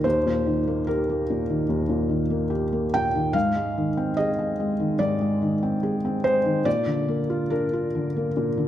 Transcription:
Already playing: D#3
0.04 D#2 C5
0.26 A#2
0.46 D#3
0.67 A#3
0.87 G4 A#4
1.09 A#3
1.30 A#2
1.50 D#3
1.69 D#2
1.89 A#2
2.09 D#3
2.30 A#3
2.50 G4
2.72 A#3
2.94 A#2 G5
3.15 D#3
3.33 G#2 F5
3.55 G#3
3.78 D#3
3.97 C4
4.17 G#4 D#5
4.39 C4
4.60 G#3
4.80 D#3
4.99 G#2 D5
5.21 G#3
5.42 D#3
5.63 C4
5.83 G#4
6.05 C4
6.24 G#3 C5
6.45 D#3
6.65 A#2 D5
6.87 D3
7.08 A#3
7.30 F4
7.50 D4 A#4
7.73 F4
7.95 D3
8.16 A#3
8.37 A#2
8.58 D3

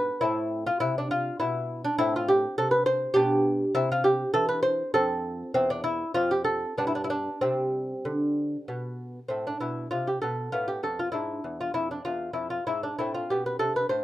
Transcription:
Already playing: G#2 B3 B4
0.21 A2 C4 E4
0.66 F4
0.80 C3 E4
0.98 D4
1.11 F4
1.40 B2 E4
1.85 D4
1.98 A2 C4 E4
2.16 F4
2.28 G4
2.58 C3 A4
2.71 B4
2.86 C5
3.14 B2 D4 G4
3.75 C3 C4 E4
3.92 F4
4.04 G4
4.34 E3 A4
4.49 B4
4.63 C5
4.94 F2 C4 A4
5.54 E2 C4
5.70 D4
5.84 E4
6.14 F2 C4 F4
6.31 G4
6.44 A4
6.78 G2 B3 D4
6.87 E4
6.95 D4
7.04 E4
7.10 D4
7.41 C3 G3 C4
8.05 D3
8.68 B2
9.28 A2 C4
9.47 D4
9.60 B2 E4
9.91 C3 F4
10.07 G4
10.22 B2 A4
10.52 A2 B3 F4
10.68 G4
10.83 F2 A4
10.99 F4
11.12 G#2 D4 E4
11.44 E2
11.61 F4
11.74 F2 E4
11.91 D4
12.05 E2 F4
12.33 F2 E4
12.50 F4
12.67 G#2 E4
12.83 D4
12.99 A2 C4 E4
13.14 F4
13.30 B2 G4
13.46 B4
13.59 C3 A4
13.76 B4
13.89 A2 C5

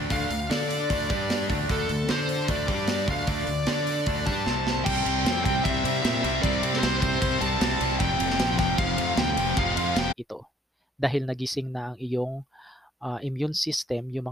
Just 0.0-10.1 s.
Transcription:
0.10 D2 D3 A3 D4 F5, kick, open hi-hat
0.30 D2 D3 A3, open hi-hat
0.49 D3 D4 A4 D5, snare, open hi-hat
0.70 open hi-hat
0.90 D2 D3 A3 D4, kick, open hi-hat
1.10 G2 G3 D4 G4, kick, open hi-hat
1.30 snare, open hi-hat
1.50 D2 D3 A3 D4, kick, open hi-hat
1.69 D2 D3 A3 D4 A4, kick, open hi-hat
1.89 D2 D3 A3, open hi-hat
2.09 D3 D4 A4 C5 D5, snare, open hi-hat
2.29 open hi-hat
2.48 D2 D3 A3 D4 D5, kick, open hi-hat
2.67 G2 G3 D4 G4, kick, open hi-hat
2.87 D5, snare, open hi-hat
3.08 D2 D3 A3 D4 F5, kick, open hi-hat
3.27 D2 D3 A3 D4 D5, kick, open hi-hat
3.47 D2 D3 A3, open hi-hat
3.67 D3 D4 A4 D5, snare, open hi-hat
3.87 open hi-hat
4.06 D2 D3 A3 D4, kick, open hi-hat
4.26 G2 G3 D4 G4 A5, kick, open hi-hat
4.46 C2 C3 G3 C4, snare
4.67 snare
4.85 C2 C3 G3 C4 G5, kick, crash
5.05 C2 C3 G3 C4, ride
5.24 F2 C3 G3 C4, snare, ride
5.44 C2 C3 G3 C4 G5, kick, ride
5.64 C2 C3 G3 C4 E5, kick, ride
5.84 C3 G3 C4, ride
6.03 A#2 C3 G3 C4 E5, snare, ride
6.24 C2 C3 G3 C4, ride
6.42 C2 C3 G3 C4 D5, kick, ride
6.63 C3 G3 C4, ride
6.73 A4, snare
6.80 C2 C3 G3 C4 C5, snare, ride
7.01 C3 G3 C4 C5, kick, ride
7.22 C2 C3 G3 C4, kick, ride
7.41 C2 C3 G3 C4 A5, ride
7.61 C2 C3 G3 C4, snare, ride
7.80 C2 C3 G3 C4, ride
7.99 F1 F2 C3 F3 G5, kick, ride
8.19 F1 F2 C3 F3, ride
8.30 snare
8.39 A#1 F2 C3 F3, snare, ride
8.59 F1 F2 C3 F3 G5, kick, snare, ride
8.78 F1 F2 C3 F3 F5, kick, ride
8.98 F2 C3 F3, ride
9.17 D2 F2 C3 F3 G5, snare, ride
9.37 F1 F2 C3 F3, ride
9.57 F1 F2 C3 F3 F5, kick, ride
9.76 F2 C3 F3, ride
9.96 F1 F2 C3 F3 G5, snare, ride

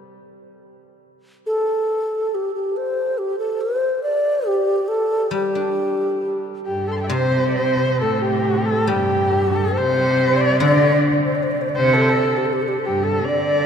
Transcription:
Already playing: G3
1.46 A4
2.35 G4
2.55 G4
2.77 C5
3.18 G4
3.39 A4
3.61 C5
4.03 D5
4.47 G4
4.88 A4
5.31 G3 G4
5.55 D4
6.66 G2 G4
6.88 A4
6.92 C6
6.97 G5 A5
7.04 E5
7.08 C3 C5 D5
7.12 C5
7.50 D5
7.56 C5
8.01 A2 A4
8.15 A4
8.21 G4
8.65 A4
8.87 G2 G3 G4
9.55 A4
9.73 C5
9.77 C3 C5
10.36 D5
10.41 D5
10.59 D3 D5
10.63 D3
11.26 C5
11.35 D5
11.43 C5
11.51 D5
11.61 C5
11.69 D5
11.76 C3 C5
11.93 A4
12.01 C5
12.09 A4
12.37 G4
12.46 A4
12.53 G4
12.62 A4
12.68 G4
12.79 A4
12.85 G2 G4
13.03 A4
13.25 D3 D5

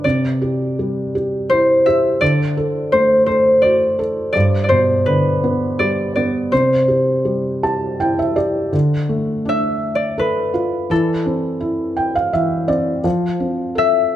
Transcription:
Already playing: G4 B4
0.04 C3 D5
0.42 G4
0.79 G3
1.15 G4
1.50 E4 C5
1.86 G4 E5
2.21 D3 D5
2.57 A4
2.92 A3 C5
3.26 A4 C5
3.62 F#4 D5
3.99 A4
4.33 G2 D5
4.64 D5
4.69 B2 C5
5.06 D3 B4
5.44 B3
5.79 G3 D5
6.16 B3 D5
6.52 C3 C5
6.88 G4
7.25 G3
7.63 G4 A5
8.00 E4 G5
8.19 E5
8.36 G4 D5
8.73 D3
9.09 A3
9.45 D4 E5
9.95 D5
10.18 A4 B4
10.54 F4
10.90 E3 A4
11.26 C4
11.60 E4
11.97 G5
12.15 F5
12.33 E3 E5
12.68 C4 D5
13.04 F3
13.40 C4
13.75 A4 E5

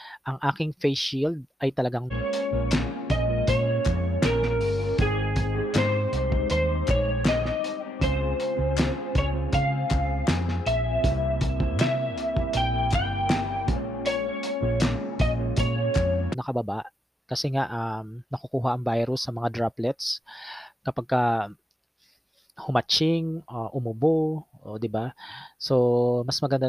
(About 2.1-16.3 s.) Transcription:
Already playing: G#3 A#3 C#4 F4 A#4 C#5
2.14 G#3 C#4 F4
2.33 closed hi-hat
2.52 A#1 G#3 A#3 C#4 F4 A#4
2.56 G#3
2.71 A#2 G#3 C#4 F4, snare, clap, closed hi-hat
2.90 G#3 C#4 F4
3.09 A#1 A#2 G#3 C#4 F4 D#5, kick, closed hi-hat
3.27 G#3 A#3 C#4 F4 A#4
3.47 A#2 C#5, kick, closed hi-hat
3.65 G#3 C#4 F4
3.83 F2 A#2 G#3 C#4 F4, kick, clap, closed hi-hat
4.22 A#1 A#2 G#3 C#4 F4 A#4, snare, clap, closed hi-hat
4.41 G#3 C#4 F4, snare
4.61 G1, open hi-hat
4.79 G#3 C#4 F4
4.97 G#1 G#3 C4 D#4 G4 C5 G5, kick, closed hi-hat
5.01 G#4
5.19 C4 D#4
5.36 kick, closed hi-hat
5.54 G#3 C4 D#4 G4
5.58 C5
5.73 G#2 G#3 C4 D#4 G4, snare, clap, closed hi-hat
5.78 C5
5.91 C4 D#4 G4
6.10 C2 G#3 C4 D#4 G4, closed hi-hat
6.30 G3 G#3 D#4 G4 D#5, kick
6.50 D#2 C5, closed hi-hat
6.66 C4 D#4 G4
6.85 A#1 G#3 D#4 G4, kick, clap, closed hi-hat
6.90 C#5
7.24 G#3 C4 D#4 G4, snare, clap, closed hi-hat
7.28 D#5
7.43 C4 D#4 G4, snare
7.64 closed hi-hat
7.80 C4 D#4 G4
7.99 C#2 C#3 G#3 C4 C#4 F4 G#4 C5, kick, closed hi-hat
8.40 closed hi-hat
8.56 C#2 G#3 C4 C#4 F4 G#4 C5
8.76 C#3 C4 F4 G#4, snare, clap, closed hi-hat
8.93 C4 F4 G#4
9.14 C#2 C#3 F4 G#4, kick, closed hi-hat
9.18 C#5
9.32 G#3 C4 C#4 F4 C5
9.53 C#3 F5, kick, closed hi-hat
9.70 C4 F4 G#4
9.88 C#2 C#3 C4 F4 G#4, kick, clap, closed hi-hat
10.26 F2 C#3 C4 F4 G#4, snare, clap, closed hi-hat
10.45 C4 F4 G#4, snare
10.66 A#1 E5, closed hi-hat
10.83 C4 F4 G#4
11.02 C2 C3 G3 A#3 C4 E4 G4 C5, kick, closed hi-hat
11.41 kick, closed hi-hat
11.58 G3 A#3 C4 E4 G4 C5, kick
11.77 C3 G3 A#3 E4, clap, closed hi-hat
11.81 E5, snare
12.14 C2 C3 G3 A#3 E4, closed hi-hat
12.34 A#3 C4 E4 G4 A#4, kick
12.53 A#1 G5, closed hi-hat
12.71 A#3 E4
12.75 G3
12.90 G1 C3 G3 A#3, kick, clap, closed hi-hat
12.95 E4 G5
13.29 C3 G3 A#3 E4, snare, clap, closed hi-hat
13.47 G3 A#3 E4
13.66 A#1 A#2 G#3 A#3 C#4 F4 G#4 C5, kick, closed hi-hat
13.76 C#5
14.06 C#5, closed hi-hat
14.24 G#3 C#4 F4
14.43 closed hi-hat
14.61 A#1 A#3 C#4 F4 G#4 C#5
14.65 G#3
14.80 A#2 G#3 C#4 F4, snare, clap, closed hi-hat
15.19 A#1 A#2 G#3 C#4 F4 D#5, kick, closed hi-hat
15.38 A#3 C#4 F4 G#4 C#5
15.56 A#2 C#5, kick, closed hi-hat
15.76 G#3 C#4 F4
15.94 F2 A#2 G#3 C#4, kick, clap, closed hi-hat
15.98 F4

